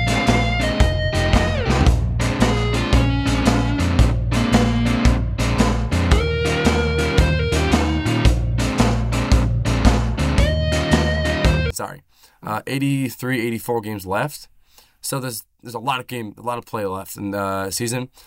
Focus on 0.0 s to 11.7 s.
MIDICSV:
0, 0, Header, 1, 5, 480
1, 0, Start_track
1, 0, Tempo, 532387
1, 1679, Time_signature, 4, 2, 24, 8
1, 10553, End_track
2, 0, Start_track
2, 0, Title_t, "Lead electric guitar"
2, 0, Program_c, 0, 29
2, 0, Note_on_c, 0, 77, 88
2, 568, Note_on_c, 0, 75, 78
2, 579, Note_off_c, 0, 77, 0
2, 1481, Note_off_c, 0, 75, 0
2, 2175, Note_on_c, 0, 68, 80
2, 2464, Note_off_c, 0, 68, 0
2, 2487, Note_on_c, 0, 65, 71
2, 2644, Note_off_c, 0, 65, 0
2, 2650, Note_on_c, 0, 61, 74
2, 3407, Note_off_c, 0, 61, 0
2, 3925, Note_on_c, 0, 58, 73
2, 4083, Note_off_c, 0, 58, 0
2, 4103, Note_on_c, 0, 58, 77
2, 4556, Note_off_c, 0, 58, 0
2, 5530, Note_on_c, 0, 70, 83
2, 6455, Note_off_c, 0, 70, 0
2, 6496, Note_on_c, 0, 72, 72
2, 6664, Note_off_c, 0, 72, 0
2, 6664, Note_on_c, 0, 70, 81
2, 6806, Note_off_c, 0, 70, 0
2, 6821, Note_on_c, 0, 67, 78
2, 6965, Note_off_c, 0, 67, 0
2, 6975, Note_on_c, 0, 63, 89
2, 7432, Note_off_c, 0, 63, 0
2, 9373, Note_on_c, 0, 75, 102
2, 10299, Note_off_c, 0, 75, 0
2, 10333, Note_on_c, 0, 72, 74
2, 10509, Note_off_c, 0, 72, 0
2, 10509, Note_on_c, 0, 70, 71
2, 10553, Note_off_c, 0, 70, 0
2, 10553, End_track
3, 0, Start_track
3, 0, Title_t, "Overdriven electric guitar"
3, 0, Program_c, 1, 29
3, 62, Note_on_c, 1, 62, 91
3, 66, Note_on_c, 1, 60, 87
3, 71, Note_on_c, 1, 56, 76
3, 74, Note_on_c, 1, 46, 69
3, 330, Note_off_c, 1, 62, 0
3, 332, Note_off_c, 1, 60, 0
3, 334, Note_off_c, 1, 56, 0
3, 336, Note_off_c, 1, 46, 0
3, 538, Note_on_c, 1, 62, 69
3, 544, Note_on_c, 1, 60, 71
3, 547, Note_on_c, 1, 56, 66
3, 549, Note_on_c, 1, 46, 65
3, 716, Note_off_c, 1, 62, 0
3, 718, Note_off_c, 1, 60, 0
3, 720, Note_off_c, 1, 56, 0
3, 721, Note_off_c, 1, 46, 0
3, 1018, Note_on_c, 1, 67, 80
3, 1023, Note_on_c, 1, 63, 83
3, 1028, Note_on_c, 1, 57, 76
3, 1030, Note_on_c, 1, 53, 76
3, 1287, Note_off_c, 1, 67, 0
3, 1290, Note_off_c, 1, 63, 0
3, 1292, Note_off_c, 1, 57, 0
3, 1293, Note_off_c, 1, 53, 0
3, 1494, Note_on_c, 1, 67, 73
3, 1501, Note_on_c, 1, 63, 65
3, 1503, Note_on_c, 1, 57, 63
3, 1507, Note_on_c, 1, 53, 64
3, 1673, Note_off_c, 1, 67, 0
3, 1677, Note_off_c, 1, 57, 0
3, 1677, Note_off_c, 1, 63, 0
3, 1679, Note_off_c, 1, 53, 0
3, 1981, Note_on_c, 1, 62, 74
3, 1982, Note_on_c, 1, 60, 77
3, 1986, Note_on_c, 1, 56, 76
3, 1988, Note_on_c, 1, 46, 65
3, 2248, Note_off_c, 1, 60, 0
3, 2248, Note_off_c, 1, 62, 0
3, 2250, Note_off_c, 1, 56, 0
3, 2252, Note_off_c, 1, 46, 0
3, 2461, Note_on_c, 1, 62, 73
3, 2464, Note_on_c, 1, 60, 64
3, 2467, Note_on_c, 1, 56, 65
3, 2473, Note_on_c, 1, 46, 53
3, 2728, Note_off_c, 1, 62, 0
3, 2729, Note_off_c, 1, 60, 0
3, 2731, Note_off_c, 1, 56, 0
3, 2734, Note_off_c, 1, 46, 0
3, 2935, Note_on_c, 1, 62, 78
3, 2940, Note_on_c, 1, 60, 75
3, 2943, Note_on_c, 1, 56, 75
3, 2948, Note_on_c, 1, 46, 65
3, 3205, Note_off_c, 1, 62, 0
3, 3207, Note_off_c, 1, 60, 0
3, 3209, Note_off_c, 1, 56, 0
3, 3211, Note_off_c, 1, 46, 0
3, 3413, Note_on_c, 1, 62, 79
3, 3419, Note_on_c, 1, 60, 75
3, 3421, Note_on_c, 1, 56, 62
3, 3426, Note_on_c, 1, 46, 68
3, 3684, Note_off_c, 1, 62, 0
3, 3686, Note_off_c, 1, 60, 0
3, 3688, Note_off_c, 1, 56, 0
3, 3690, Note_off_c, 1, 46, 0
3, 3893, Note_on_c, 1, 62, 88
3, 3898, Note_on_c, 1, 60, 75
3, 3904, Note_on_c, 1, 56, 79
3, 3906, Note_on_c, 1, 46, 69
3, 4164, Note_off_c, 1, 62, 0
3, 4166, Note_off_c, 1, 60, 0
3, 4169, Note_off_c, 1, 56, 0
3, 4170, Note_off_c, 1, 46, 0
3, 4376, Note_on_c, 1, 62, 73
3, 4380, Note_on_c, 1, 60, 72
3, 4385, Note_on_c, 1, 46, 55
3, 4386, Note_on_c, 1, 56, 58
3, 4645, Note_off_c, 1, 62, 0
3, 4647, Note_off_c, 1, 60, 0
3, 4650, Note_off_c, 1, 46, 0
3, 4650, Note_off_c, 1, 56, 0
3, 4856, Note_on_c, 1, 60, 79
3, 4856, Note_on_c, 1, 62, 89
3, 4862, Note_on_c, 1, 56, 84
3, 4865, Note_on_c, 1, 46, 68
3, 5125, Note_off_c, 1, 60, 0
3, 5125, Note_off_c, 1, 62, 0
3, 5128, Note_off_c, 1, 56, 0
3, 5130, Note_off_c, 1, 46, 0
3, 5335, Note_on_c, 1, 62, 79
3, 5340, Note_on_c, 1, 60, 73
3, 5341, Note_on_c, 1, 56, 70
3, 5345, Note_on_c, 1, 46, 65
3, 5512, Note_off_c, 1, 62, 0
3, 5515, Note_off_c, 1, 60, 0
3, 5516, Note_off_c, 1, 56, 0
3, 5517, Note_off_c, 1, 46, 0
3, 5813, Note_on_c, 1, 65, 83
3, 5818, Note_on_c, 1, 61, 79
3, 5822, Note_on_c, 1, 55, 82
3, 5826, Note_on_c, 1, 51, 74
3, 6083, Note_off_c, 1, 65, 0
3, 6086, Note_off_c, 1, 61, 0
3, 6088, Note_off_c, 1, 55, 0
3, 6090, Note_off_c, 1, 51, 0
3, 6296, Note_on_c, 1, 65, 71
3, 6301, Note_on_c, 1, 61, 71
3, 6302, Note_on_c, 1, 55, 68
3, 6307, Note_on_c, 1, 51, 61
3, 6565, Note_off_c, 1, 65, 0
3, 6568, Note_off_c, 1, 55, 0
3, 6568, Note_off_c, 1, 61, 0
3, 6570, Note_off_c, 1, 51, 0
3, 6780, Note_on_c, 1, 65, 83
3, 6785, Note_on_c, 1, 61, 88
3, 6787, Note_on_c, 1, 55, 74
3, 6793, Note_on_c, 1, 51, 74
3, 7047, Note_off_c, 1, 65, 0
3, 7050, Note_off_c, 1, 61, 0
3, 7051, Note_off_c, 1, 55, 0
3, 7053, Note_off_c, 1, 51, 0
3, 7262, Note_on_c, 1, 65, 73
3, 7265, Note_on_c, 1, 61, 72
3, 7269, Note_on_c, 1, 55, 64
3, 7272, Note_on_c, 1, 51, 63
3, 7436, Note_off_c, 1, 65, 0
3, 7438, Note_off_c, 1, 61, 0
3, 7440, Note_off_c, 1, 55, 0
3, 7441, Note_off_c, 1, 51, 0
3, 7740, Note_on_c, 1, 62, 84
3, 7743, Note_on_c, 1, 60, 90
3, 7746, Note_on_c, 1, 56, 82
3, 7751, Note_on_c, 1, 46, 79
3, 8007, Note_off_c, 1, 62, 0
3, 8009, Note_off_c, 1, 60, 0
3, 8010, Note_off_c, 1, 56, 0
3, 8013, Note_off_c, 1, 46, 0
3, 8224, Note_on_c, 1, 62, 72
3, 8228, Note_on_c, 1, 60, 68
3, 8232, Note_on_c, 1, 56, 60
3, 8236, Note_on_c, 1, 46, 56
3, 8490, Note_off_c, 1, 62, 0
3, 8492, Note_off_c, 1, 60, 0
3, 8494, Note_off_c, 1, 56, 0
3, 8496, Note_off_c, 1, 46, 0
3, 8703, Note_on_c, 1, 62, 88
3, 8707, Note_on_c, 1, 60, 89
3, 8708, Note_on_c, 1, 56, 78
3, 8711, Note_on_c, 1, 46, 65
3, 8969, Note_off_c, 1, 62, 0
3, 8971, Note_off_c, 1, 60, 0
3, 8972, Note_off_c, 1, 56, 0
3, 8973, Note_off_c, 1, 46, 0
3, 9178, Note_on_c, 1, 62, 73
3, 9182, Note_on_c, 1, 60, 74
3, 9188, Note_on_c, 1, 56, 64
3, 9190, Note_on_c, 1, 46, 63
3, 9355, Note_off_c, 1, 62, 0
3, 9357, Note_off_c, 1, 60, 0
3, 9360, Note_off_c, 1, 56, 0
3, 9361, Note_off_c, 1, 46, 0
3, 9663, Note_on_c, 1, 65, 80
3, 9664, Note_on_c, 1, 61, 77
3, 9667, Note_on_c, 1, 55, 70
3, 9672, Note_on_c, 1, 51, 78
3, 9930, Note_off_c, 1, 61, 0
3, 9930, Note_off_c, 1, 65, 0
3, 9932, Note_off_c, 1, 55, 0
3, 9935, Note_off_c, 1, 51, 0
3, 10142, Note_on_c, 1, 65, 67
3, 10147, Note_on_c, 1, 61, 63
3, 10148, Note_on_c, 1, 55, 69
3, 10153, Note_on_c, 1, 51, 62
3, 10410, Note_off_c, 1, 65, 0
3, 10413, Note_off_c, 1, 55, 0
3, 10413, Note_off_c, 1, 61, 0
3, 10415, Note_off_c, 1, 51, 0
3, 10553, End_track
4, 0, Start_track
4, 0, Title_t, "Fingered electric bass"
4, 0, Program_c, 2, 33
4, 0, Note_on_c, 2, 34, 97
4, 142, Note_off_c, 2, 34, 0
4, 245, Note_on_c, 2, 34, 86
4, 623, Note_off_c, 2, 34, 0
4, 724, Note_on_c, 2, 29, 83
4, 966, Note_off_c, 2, 29, 0
4, 1031, Note_on_c, 2, 29, 86
4, 1166, Note_off_c, 2, 29, 0
4, 1203, Note_on_c, 2, 29, 79
4, 1445, Note_off_c, 2, 29, 0
4, 1506, Note_on_c, 2, 36, 76
4, 1643, Note_off_c, 2, 36, 0
4, 1682, Note_on_c, 2, 34, 92
4, 2060, Note_off_c, 2, 34, 0
4, 2158, Note_on_c, 2, 34, 83
4, 2538, Note_off_c, 2, 34, 0
4, 2638, Note_on_c, 2, 34, 84
4, 2881, Note_off_c, 2, 34, 0
4, 2945, Note_on_c, 2, 34, 83
4, 3082, Note_off_c, 2, 34, 0
4, 3114, Note_on_c, 2, 34, 80
4, 3358, Note_off_c, 2, 34, 0
4, 3419, Note_on_c, 2, 41, 78
4, 3558, Note_off_c, 2, 41, 0
4, 3597, Note_on_c, 2, 34, 95
4, 3977, Note_off_c, 2, 34, 0
4, 4071, Note_on_c, 2, 34, 82
4, 4453, Note_off_c, 2, 34, 0
4, 4554, Note_on_c, 2, 34, 81
4, 4798, Note_off_c, 2, 34, 0
4, 4853, Note_on_c, 2, 34, 88
4, 4994, Note_off_c, 2, 34, 0
4, 5025, Note_on_c, 2, 34, 75
4, 5273, Note_off_c, 2, 34, 0
4, 5337, Note_on_c, 2, 41, 81
4, 5515, Note_off_c, 2, 41, 0
4, 5515, Note_on_c, 2, 39, 95
4, 5896, Note_off_c, 2, 39, 0
4, 5993, Note_on_c, 2, 39, 88
4, 6375, Note_off_c, 2, 39, 0
4, 6477, Note_on_c, 2, 39, 91
4, 6720, Note_off_c, 2, 39, 0
4, 6779, Note_on_c, 2, 39, 80
4, 6918, Note_off_c, 2, 39, 0
4, 6949, Note_on_c, 2, 39, 78
4, 7195, Note_off_c, 2, 39, 0
4, 7261, Note_on_c, 2, 46, 79
4, 7399, Note_off_c, 2, 46, 0
4, 7440, Note_on_c, 2, 34, 96
4, 7819, Note_off_c, 2, 34, 0
4, 7922, Note_on_c, 2, 34, 90
4, 8301, Note_off_c, 2, 34, 0
4, 8403, Note_on_c, 2, 34, 85
4, 8644, Note_off_c, 2, 34, 0
4, 8712, Note_on_c, 2, 34, 83
4, 8846, Note_off_c, 2, 34, 0
4, 8883, Note_on_c, 2, 34, 79
4, 9124, Note_off_c, 2, 34, 0
4, 9187, Note_on_c, 2, 38, 81
4, 9323, Note_off_c, 2, 38, 0
4, 9359, Note_on_c, 2, 39, 93
4, 9739, Note_off_c, 2, 39, 0
4, 9838, Note_on_c, 2, 39, 82
4, 10219, Note_off_c, 2, 39, 0
4, 10318, Note_on_c, 2, 39, 84
4, 10553, Note_off_c, 2, 39, 0
4, 10553, End_track
5, 0, Start_track
5, 0, Title_t, "Drums"
5, 69, Note_on_c, 9, 42, 62
5, 84, Note_on_c, 9, 38, 32
5, 159, Note_off_c, 9, 42, 0
5, 174, Note_off_c, 9, 38, 0
5, 242, Note_on_c, 9, 42, 82
5, 257, Note_on_c, 9, 38, 111
5, 332, Note_off_c, 9, 42, 0
5, 347, Note_off_c, 9, 38, 0
5, 551, Note_on_c, 9, 42, 60
5, 641, Note_off_c, 9, 42, 0
5, 723, Note_on_c, 9, 36, 109
5, 725, Note_on_c, 9, 42, 78
5, 813, Note_off_c, 9, 36, 0
5, 815, Note_off_c, 9, 42, 0
5, 1034, Note_on_c, 9, 42, 57
5, 1124, Note_off_c, 9, 42, 0
5, 1202, Note_on_c, 9, 36, 73
5, 1208, Note_on_c, 9, 42, 75
5, 1223, Note_on_c, 9, 38, 96
5, 1292, Note_off_c, 9, 36, 0
5, 1298, Note_off_c, 9, 42, 0
5, 1313, Note_off_c, 9, 38, 0
5, 1529, Note_on_c, 9, 38, 59
5, 1619, Note_off_c, 9, 38, 0
5, 1630, Note_on_c, 9, 43, 80
5, 1682, Note_on_c, 9, 36, 99
5, 1685, Note_on_c, 9, 42, 77
5, 1720, Note_off_c, 9, 43, 0
5, 1772, Note_off_c, 9, 36, 0
5, 1775, Note_off_c, 9, 42, 0
5, 1992, Note_on_c, 9, 42, 57
5, 2082, Note_off_c, 9, 42, 0
5, 2166, Note_on_c, 9, 42, 81
5, 2182, Note_on_c, 9, 38, 97
5, 2256, Note_off_c, 9, 42, 0
5, 2272, Note_off_c, 9, 38, 0
5, 2470, Note_on_c, 9, 42, 60
5, 2560, Note_off_c, 9, 42, 0
5, 2640, Note_on_c, 9, 36, 100
5, 2641, Note_on_c, 9, 42, 86
5, 2730, Note_off_c, 9, 36, 0
5, 2731, Note_off_c, 9, 42, 0
5, 2947, Note_on_c, 9, 42, 58
5, 3037, Note_off_c, 9, 42, 0
5, 3115, Note_on_c, 9, 42, 78
5, 3130, Note_on_c, 9, 38, 98
5, 3205, Note_off_c, 9, 42, 0
5, 3220, Note_off_c, 9, 38, 0
5, 3424, Note_on_c, 9, 42, 62
5, 3514, Note_off_c, 9, 42, 0
5, 3597, Note_on_c, 9, 36, 98
5, 3598, Note_on_c, 9, 42, 80
5, 3687, Note_off_c, 9, 36, 0
5, 3688, Note_off_c, 9, 42, 0
5, 3908, Note_on_c, 9, 42, 59
5, 3998, Note_off_c, 9, 42, 0
5, 4080, Note_on_c, 9, 42, 82
5, 4096, Note_on_c, 9, 38, 112
5, 4171, Note_off_c, 9, 42, 0
5, 4186, Note_off_c, 9, 38, 0
5, 4385, Note_on_c, 9, 42, 54
5, 4475, Note_off_c, 9, 42, 0
5, 4555, Note_on_c, 9, 36, 102
5, 4555, Note_on_c, 9, 42, 73
5, 4645, Note_off_c, 9, 36, 0
5, 4645, Note_off_c, 9, 42, 0
5, 4864, Note_on_c, 9, 42, 57
5, 4954, Note_off_c, 9, 42, 0
5, 5033, Note_on_c, 9, 42, 73
5, 5049, Note_on_c, 9, 38, 92
5, 5124, Note_off_c, 9, 42, 0
5, 5139, Note_off_c, 9, 38, 0
5, 5339, Note_on_c, 9, 42, 56
5, 5430, Note_off_c, 9, 42, 0
5, 5510, Note_on_c, 9, 42, 75
5, 5514, Note_on_c, 9, 36, 106
5, 5600, Note_off_c, 9, 42, 0
5, 5604, Note_off_c, 9, 36, 0
5, 5819, Note_on_c, 9, 42, 59
5, 5909, Note_off_c, 9, 42, 0
5, 5993, Note_on_c, 9, 42, 82
5, 6008, Note_on_c, 9, 38, 105
5, 6083, Note_off_c, 9, 42, 0
5, 6098, Note_off_c, 9, 38, 0
5, 6299, Note_on_c, 9, 42, 60
5, 6389, Note_off_c, 9, 42, 0
5, 6471, Note_on_c, 9, 42, 80
5, 6476, Note_on_c, 9, 36, 102
5, 6561, Note_off_c, 9, 42, 0
5, 6566, Note_off_c, 9, 36, 0
5, 6782, Note_on_c, 9, 42, 61
5, 6872, Note_off_c, 9, 42, 0
5, 6957, Note_on_c, 9, 42, 77
5, 6973, Note_on_c, 9, 38, 103
5, 7048, Note_off_c, 9, 42, 0
5, 7063, Note_off_c, 9, 38, 0
5, 7268, Note_on_c, 9, 42, 59
5, 7358, Note_off_c, 9, 42, 0
5, 7439, Note_on_c, 9, 36, 103
5, 7440, Note_on_c, 9, 42, 85
5, 7529, Note_off_c, 9, 36, 0
5, 7530, Note_off_c, 9, 42, 0
5, 7749, Note_on_c, 9, 42, 64
5, 7839, Note_off_c, 9, 42, 0
5, 7917, Note_on_c, 9, 42, 80
5, 7932, Note_on_c, 9, 38, 104
5, 8007, Note_off_c, 9, 42, 0
5, 8023, Note_off_c, 9, 38, 0
5, 8229, Note_on_c, 9, 42, 62
5, 8319, Note_off_c, 9, 42, 0
5, 8400, Note_on_c, 9, 36, 104
5, 8400, Note_on_c, 9, 42, 80
5, 8490, Note_off_c, 9, 36, 0
5, 8491, Note_off_c, 9, 42, 0
5, 8709, Note_on_c, 9, 42, 56
5, 8799, Note_off_c, 9, 42, 0
5, 8879, Note_on_c, 9, 36, 72
5, 8880, Note_on_c, 9, 42, 73
5, 8895, Note_on_c, 9, 38, 102
5, 8970, Note_off_c, 9, 36, 0
5, 8970, Note_off_c, 9, 42, 0
5, 8985, Note_off_c, 9, 38, 0
5, 9189, Note_on_c, 9, 42, 57
5, 9279, Note_off_c, 9, 42, 0
5, 9360, Note_on_c, 9, 36, 105
5, 9361, Note_on_c, 9, 42, 73
5, 9450, Note_off_c, 9, 36, 0
5, 9451, Note_off_c, 9, 42, 0
5, 9667, Note_on_c, 9, 42, 57
5, 9758, Note_off_c, 9, 42, 0
5, 9840, Note_on_c, 9, 42, 79
5, 9855, Note_on_c, 9, 38, 106
5, 9930, Note_off_c, 9, 42, 0
5, 9945, Note_off_c, 9, 38, 0
5, 10146, Note_on_c, 9, 42, 57
5, 10236, Note_off_c, 9, 42, 0
5, 10319, Note_on_c, 9, 42, 78
5, 10320, Note_on_c, 9, 36, 103
5, 10409, Note_off_c, 9, 42, 0
5, 10410, Note_off_c, 9, 36, 0
5, 10553, End_track
0, 0, End_of_file